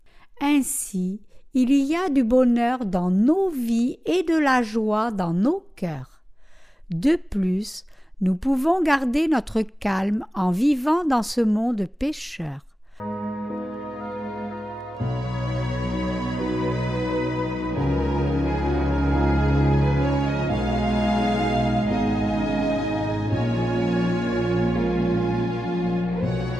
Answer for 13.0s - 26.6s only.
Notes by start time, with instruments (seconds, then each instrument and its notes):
Already playing: grand piano G#2, cello section G#3, clarinet B4
13.00 oboe D#5, flute A#5
13.47 grand piano B3 D#4 B4, violin section F4, clarinet B4, oboe D#5
13.51 flute A#5
13.99 clarinet B4, oboe F5, flute A#5
14.50 clarinet B4, oboe D#5, flute A#5
14.98 double bass section B1, grand piano B1, harp B2, cello section B2, viola section F#3 D#4, violin section C#5 B5
15.23 harp F#3
15.47 harp D#4
15.70 harp F#3
15.93 harp D#4
16.17 harp F#3
16.39 harp B3, grand piano B3 D#4 F#4, clarinet D#4, violin section B4
16.62 harp F#3
16.85 harp G#3
17.09 harp F#3
17.31 harp B3
17.54 harp F#4
17.76 grand piano C#2, double bass section C#2, harp C#3, cello section C#3, viola section F3, clarinet C#4, violin section A#4 G#5
18.00 harp C#4
18.22 harp D#4
18.45 harp C#4, violin section G#4
18.68 harp D#4, violin section F#4
18.91 harp C#4, violin section A#4
19.12 grand piano G#3 D#4 F4, harp G#3, violin section G#4
19.36 harp C#4
19.59 harp D#4
19.82 harp C#4, violin section B4
20.04 harp G#3, violin section C#5
20.28 harp F4, violin section D#5
20.50 grand piano B1, double bass section B1, cello section B2, harp B2, clarinet G#3, viola section G#3 D#4, violin section F5 G#5
20.74 harp B3
20.96 harp D#4
21.20 harp B3
21.42 harp D#4
21.66 harp B3
21.89 double bass section G#1, cello section G#2, harp G#3, grand piano G#3 D#4 G#4, viola section G#3 D#4, clarinet B3, violin section D#5 G#5
22.13 harp B3
22.36 clarinet C#4, harp C#4
22.61 harp B3
22.84 harp G#3, clarinet D#4
23.07 harp G#4
23.31 grand piano A#1, double bass section A#1, harp A#2, cello section A#2, viola section C#4 F4, clarinet F4, violin section C#5 G#5
23.55 harp F3
23.79 harp F4
24.04 harp F3
24.28 harp F4
24.52 harp F3
24.75 grand piano G#3 F4 A#4, harp G#3, viola section C#4 F4, violin section F4 G#5
24.99 harp F3
25.23 harp F#3
25.49 harp F3
25.74 harp G#3
25.98 harp A#4
26.21 grand piano B1, double bass section B1, harp B2, cello section B2, viola section F#3 F#4, violin section C#5 F#5
26.46 harp B3